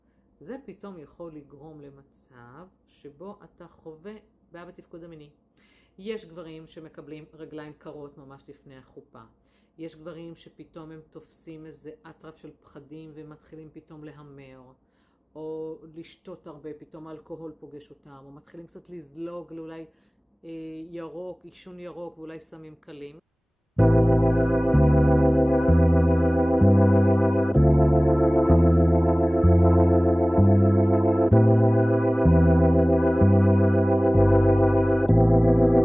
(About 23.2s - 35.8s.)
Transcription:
23.78 24.70 A1 medium
23.78 27.51 C4 medium
23.78 27.52 E4 medium
23.78 27.52 G4 medium
23.78 27.52 B4 medium
24.74 25.65 D2 medium
25.68 26.59 E2 medium
26.61 27.52 G2 medium
27.54 28.47 D2 medium
27.54 31.28 C4 medium
27.54 31.28 E4 medium
27.54 31.28 F4 medium
27.54 31.28 A4 medium
28.49 29.41 E2 medium
29.43 30.35 F2 medium
30.38 31.29 G2 medium
31.31 32.23 A2 medium
31.31 35.06 C4 medium
31.31 35.06 E4 medium
31.31 35.06 G4 medium
31.31 35.06 B4 medium
32.25 33.17 E2 loud
33.21 34.12 G2 medium
34.14 35.06 G1 medium
35.08 35.85 A1 medium
35.08 35.85 B3 medium
35.08 35.85 C4 medium
35.08 35.85 E4 medium
35.08 35.85 G4 medium

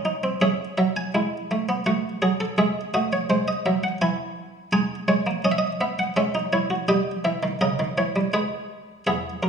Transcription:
0.00 0.39 G#2 medium
0.00 0.39 G#4 medium
0.00 0.39 G#5 medium
0.05 0.23 D#4 medium
0.24 0.41 C4 soft
0.41 0.64 C#4 medium
0.41 1.12 G#4 medium
0.41 0.64 E5 medium
0.78 1.00 F#3 medium
0.78 0.95 E5 medium
0.96 1.84 G#5 medium
1.15 1.37 G#3 medium
1.15 1.84 E4 medium
1.51 1.68 A3 medium
1.69 1.86 B3 medium
1.86 2.09 A3 medium
1.86 2.09 F#4 medium
1.86 2.56 F#5 medium
2.22 2.44 F#3 medium
2.22 2.39 G#4 medium
2.40 2.57 A4 medium
2.58 2.80 G#3 medium
2.58 2.80 G#4 medium
2.58 2.80 E5 medium
2.94 3.16 A3 medium
2.94 3.98 F#4 medium
2.94 3.11 D#5 medium
3.13 3.29 C#5 medium
3.30 3.52 G#3 medium
3.30 3.47 C5 medium
3.48 3.65 D#5 medium
3.66 3.88 F#3 medium
3.66 3.83 E5 medium
3.84 4.00 F#5 medium
4.02 4.70 E3 medium
4.02 4.70 E4 medium
4.02 4.70 G#5 medium
4.73 4.95 G#3 medium
4.73 5.42 D#4 medium
4.73 4.95 G#5 medium
5.08 5.25 G#3 medium
5.08 5.30 C#5 medium
5.27 6.13 A#3 medium
5.45 5.67 C#4 medium
5.45 5.48 D#5 medium
5.52 5.58 E5 medium
5.58 5.72 D#5 medium
5.81 6.03 B3 medium
5.81 5.98 E5 medium
5.99 6.16 F#5 medium
6.16 6.86 G#3 medium
6.16 6.34 C#4 medium
6.16 6.39 E5 medium
6.35 6.52 D#4 medium
6.53 6.70 E4 medium
6.53 6.75 C#5 medium
6.70 6.88 F#4 medium
6.88 7.11 G3 medium
6.88 7.58 G4 medium
6.88 7.11 D#5 medium
7.25 7.42 E3 medium
7.25 7.47 E5 medium
7.43 7.60 D#3 medium
7.61 7.78 C#3 medium
7.61 8.31 A#4 medium
7.61 7.83 D#5 medium
7.79 7.97 D#3 medium
7.98 8.15 E3 medium
7.98 8.20 C#5 medium
8.16 8.33 G3 medium
8.33 9.04 G#3 medium
8.33 9.04 G#4 medium
8.33 9.04 B4 medium
9.07 9.29 E2 soft
9.07 9.49 B3 medium
9.07 9.49 G#4 soft
9.07 9.29 E5 medium
9.43 9.49 F#2 medium
9.43 9.49 A#4 medium

